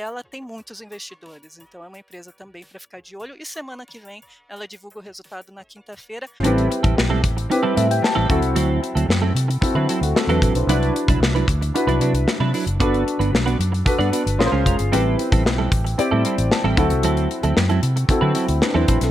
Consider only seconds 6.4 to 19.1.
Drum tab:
HH |xxxx--xxx-xx--xx|x-xx--xxx-xx-xxx|xxxx-xxxxxxx--ox|xxxx-xxxxxxx--xx|
SD |----o-------o---|----o-------o---|----o-------o---|----o-------o---|
BD |---o--o-------o-|--------o-----o-|---o--o---------|o-------o-----o-|

HH |x-xx--xxx-xx--xx|xxxx-xxxx-xx--xx|
SD |----o-------o---|----o-------o--o|
BD |---o--o-------o-|--------o-----o-|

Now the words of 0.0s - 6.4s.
ela tem muitos investidores. Então é uma empresa também para ficar de olho e semana que vem ela divulga o resultado na quinta-feira